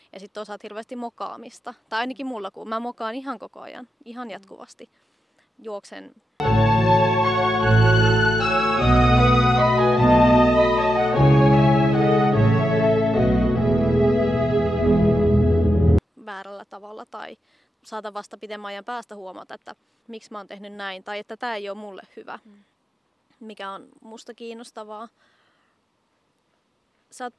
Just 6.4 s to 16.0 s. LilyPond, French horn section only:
\new Staff \with { instrumentName = "French horn section" } { \time 3/4 \key e \major \tempo 4 = 150 << { fis'2.~ | fis'2. | fis'2.~ | fis'2. |
e'2. | cis'2 b4 | b2.~ | b2~ b8 r8 | } \\ { a2.~ | a2. | a2.~ | a2. |
gis2. | a2.~ | a2 gis4~ | gis2~ gis8 r8 | } >> }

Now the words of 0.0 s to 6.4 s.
Ja sitten toisaalta hirveästi mokaamista. Tai ainakin mulla, kun mä mokaan ihan koko ajan, ihan jatkuvasti. Juoksen